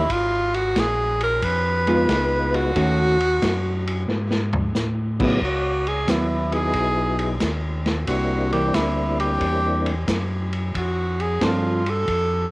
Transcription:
Already playing: E4
0.09 G#1 F4, kick, ride
0.54 F#4, ride
0.76 A#1 G#4, kick, snare, hi-hat pedal, ride
1.20 A#4, ride
1.42 F2 B4, kick, ride
1.87 G#3 B3 D#4 F4 B4, ride
2.09 C#2, kick, snare, hi-hat pedal, ride
2.54 F#4, ride
2.75 D#2 D#3 A3 C#4 F#4, kick, ride
3.20 ride
3.42 F#2, kick, snare, hi-hat pedal, ride
3.87 ride
4.08 G#2, snare
4.31 snare
4.53 floor tom
4.75 A2, snare, hi-hat pedal
5.19 C#3 F#3 B3 D#4 E4 G#4, kick, crash
5.41 C#2 F#4, kick
5.87 G#4, ride
6.07 D#2 F#3 B3 E4, kick, snare, hi-hat pedal, ride
6.51 F#3 B3 D#4 E4 G#4, ride
6.73 B1, kick, ride
7.19 ride
7.40 D#2, kick, snare, hi-hat pedal, ride
7.86 snare, ride
8.07 C2 G3 A#3 C4 D4 E4 F#4, kick, ride
8.53 E3 A#3 D4 G4, ride
8.74 D2 E4, kick, snare, hi-hat pedal, ride
9.20 G4, ride
9.41 E2, kick, ride
9.86 ride
10.08 F#2, kick, snare, hi-hat pedal, ride
10.53 ride
10.74 F2 F#4, kick, ride
11.19 G#4, ride
11.41 G2 F3 C4 D4 F4 A4, kick, snare, hi-hat pedal, ride
11.86 A4, ride
12.08 F2, kick, ride

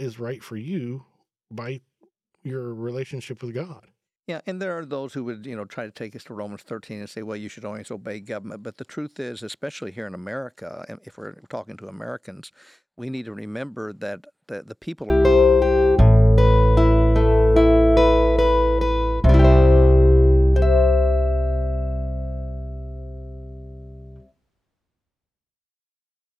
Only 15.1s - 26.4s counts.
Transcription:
Already playing: C2 C3 G3 E4 G4
15.25 C5
15.62 G4
15.98 A1 A2
16.38 B4
16.77 E4
17.16 A3
17.56 E4
17.97 B4
18.39 B4
18.81 B4
19.24 C2 C3
19.29 G3
19.34 E4
19.39 G4
19.44 C5
20.56 C5
20.62 E5

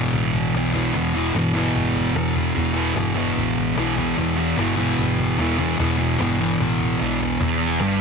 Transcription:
Already playing: E2 B2 E3
0.14 A1, cajon bass
0.34 cajon bass
0.54 B1 E2 B2 E3, cajon slap
0.74 B2 E3, cajon bass
0.94 E1 E2 B2 E3, cajon bass
1.14 B2 E3
1.34 G1 E2 B2 E3, cajon slap
1.54 B2 E3
1.76 G1, cajon bass
1.96 cajon bass
2.15 E1 E2 B2 E3, cajon slap
2.34 B2 E3, cajon bass
2.55 E1 E2 B2 E3, cajon bass
2.74 B2 E3
2.94 G1 E2 B2 E3, cajon slap
3.14 B2 E3
3.37 A1, cajon bass
3.58 cajon bass
3.75 B1 E2 B2 E3, cajon slap
3.97 B2 E3, cajon bass
4.17 E1 E2 B2 E3, cajon bass
4.37 B2 E3
4.57 G1 E2 B2 E3, cajon slap
4.77 B2 E3
4.99 G1, cajon bass
5.19 cajon bass
5.38 E1 E2 B2 E3, cajon slap
5.58 B2 E3, cajon bass
5.78 E1 E2 B2 E3, cajon bass
5.98 B2 E3
6.19 G1 E2 B2 E3, cajon slap
6.39 B2 E3
6.60 A1, cajon bass
6.80 cajon bass
7.00 B1 E2 B2 E3
7.21 B2 E3
7.41 E1 E2, cajon bass
7.81 G1 G2, cajon slap

